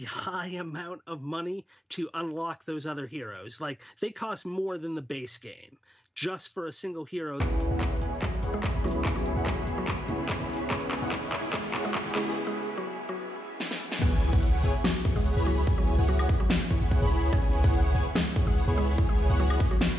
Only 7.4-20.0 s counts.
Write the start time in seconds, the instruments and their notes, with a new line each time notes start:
Already playing: felt piano C#3
7.40 808-style bass C#2, felt piano G#3 B3 E4, synth pluck B3 B4, analog polysynth B3 E4 G#4 C#5 G#5, string section G#4 C#5 E5 B5, riser
7.60 closed hi-hat
7.71 808-style bass C#2, analog polysynth B3 E4 G#4 C#5 F#5
7.81 kick, clap, closed hi-hat
8.02 808-style bass C#2, analog polysynth B3 E4 G#4 C#5 G#5, closed hi-hat
8.22 synth pluck F#3 F#4, kick, clap, closed hi-hat
8.43 808-style bass C#2, analog polysynth B3 E4 G#4 C#5 F#5, closed hi-hat
8.54 synth pluck G#3 G#4
8.64 kick, clap, closed hi-hat
8.74 808-style bass C#2, analog polysynth B3 E4 G#4 C#5 B5
8.83 felt piano C#3 G#3 B3 E4, synth pluck F#3 F#4, closed hi-hat
8.88 closed hi-hat
8.91 closed hi-hat
9.03 808-style bass C#2, felt piano C#3 G#3 B3 E4, analog polysynth B3 E4 G#4 C#5 G#5, kick, clap, closed hi-hat
9.16 synth pluck F#3 F#4
9.26 closed hi-hat
9.36 808-style bass C#2, analog polysynth B3 E4 G#4 C#5 F#5
9.46 synth pluck F#3 F#4, kick, clap, closed hi-hat
9.67 808-style bass C#2, analog polysynth B3 E4 G#4 C#5 G#5, closed hi-hat
9.78 synth pluck F#3 F#4
9.88 kick, clap, closed hi-hat
10.08 808-style bass C#2, felt piano C#3 G#3 B3 E4, analog polysynth B3 E4 G#4 C#5 F#5, closed hi-hat
10.29 kick, clap, closed hi-hat
10.40 808-style bass C#2, analog polysynth B3 E4 G#4 C#5 B5
10.50 closed hi-hat
10.54 closed hi-hat
10.57 closed hi-hat
10.69 808-style bass C#2, felt piano C#3 G#3 B3, analog polysynth B3 E4 G#4 C#5 G#5, synth pluck C#4 C#5, kick, clap, closed hi-hat
10.73 felt piano E4
10.91 clap, closed hi-hat
11.02 808-style bass C#2, analog polysynth B3 E4 G#4 C#5 F#5
11.12 kick, clap, closed hi-hat
11.33 808-style bass C#2, analog polysynth B3 E4 G#4 C#5 G#5, clap, closed hi-hat
11.53 synth pluck G#3 G#4, kick, clap, closed hi-hat
11.74 808-style bass C#2, analog polysynth B3 E4 G#4 C#5 F#5, clap, closed hi-hat
11.85 synth pluck G#3 G#4
11.95 kick, clap, closed hi-hat
12.05 808-style bass C#2, analog polysynth B3 E4 G#4 C#5 B5
12.14 felt piano C#3 G#3 B3 E4, synth pluck G#3 G#4, clap, closed hi-hat
12.19 closed hi-hat
12.22 closed hi-hat
12.47 synth pluck G#3 G#4
12.78 synth pluck F#3 F#4
13.09 synth pluck F#3 F#4
13.60 snare
13.71 snare
13.92 snare
14.02 808-style bass C#2, analog polysynth B3 E4 G#4 C#5 G#5, synth pluck B3 B4, kick, closed hi-hat, crash, impact
14.22 closed hi-hat
14.33 808-style bass C#2, analog polysynth B3 E4 G#4 C#5 F#5, kick, closed hi-hat
14.38 closed hi-hat
14.43 closed hi-hat
14.64 808-style bass C#2, analog polysynth B3 E4 G#4 C#5 G#5, open hi-hat
14.84 synth pluck F#3 F#4, snare, closed hi-hat
15.05 808-style bass C#2, analog polysynth B3 E4 G#4 C#5 C#6, kick, closed hi-hat
15.16 808-style bass C#2, synth pluck G#3 G#4, analog polysynth B3 E4 G#4 C#5 F#5, closed hi-hat
15.21 closed hi-hat
15.26 closed hi-hat
15.36 808-style bass C#2, analog polysynth B3 E4 G#4 C#5 B5
15.46 synth pluck F#3 F#4, closed hi-hat
15.67 808-style bass C#2, analog polysynth B3 E4 G#4 C#5 G#5, kick, closed hi-hat
15.78 synth pluck F#3 F#4
15.88 closed hi-hat
15.99 808-style bass C#2, analog polysynth B3 E4 G#4 C#5 F#5, closed hi-hat
16.04 closed hi-hat
16.09 synth pluck F#3 F#4, closed hi-hat
16.19 high woodblock
16.29 808-style bass C#2, analog polysynth B3 E4 G#4 C#5 G#5, kick, open hi-hat
16.40 synth pluck F#3 F#4
16.50 snare, closed hi-hat
16.71 808-style bass C#2, analog polysynth B3 E4 G#4 C#5 C#6, kick, closed hi-hat
16.81 808-style bass C#2, analog polysynth B3 E4 G#4 C#5 F#5, closed hi-hat
16.86 closed hi-hat
16.91 kick, closed hi-hat
17.02 808-style bass C#2, analog polysynth B3 E4 G#4 C#5 B5
17.12 closed hi-hat
17.33 808-style bass C#2, analog polysynth B3 E4 G#4 C#5 G#5, synth pluck C#4 C#5, kick, closed hi-hat
17.53 closed hi-hat
17.64 808-style bass C#2, analog polysynth B3 E4 G#4 C#5 F#5, kick, closed hi-hat
17.69 closed hi-hat
17.74 closed hi-hat
17.95 808-style bass C#2, analog polysynth B3 E4 G#4 C#5 G#5, open hi-hat
18.15 synth pluck G#3 G#4, snare, closed hi-hat
18.36 808-style bass C#2, analog polysynth B3 E4 G#4 C#5 C#6, kick, closed hi-hat
18.47 808-style bass C#2, synth pluck G#3 G#4, analog polysynth B3 E4 G#4 C#5 F#5, closed hi-hat
18.52 closed hi-hat
18.57 closed hi-hat
18.68 808-style bass C#2, analog polysynth B3 E4 G#4 C#5 B5
18.78 synth pluck G#3 G#4, closed hi-hat
18.98 808-style bass C#2, analog polysynth B3 E4 G#4 C#5 G#5, kick, closed hi-hat
19.09 synth pluck G#3 G#4
19.19 closed hi-hat
19.30 808-style bass C#2, analog polysynth B3 E4 G#4 C#5 F#5, closed hi-hat
19.35 closed hi-hat
19.40 synth pluck F#3 F#4, closed hi-hat
19.50 high woodblock
19.60 808-style bass C#2, analog polysynth B3 E4 G#4 C#5 G#5, kick, open hi-hat
19.71 synth pluck F#3 F#4
19.81 snare, closed hi-hat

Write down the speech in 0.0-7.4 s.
high amount of money to unlock those other heroes. Like they cost more than the base game just for a single hero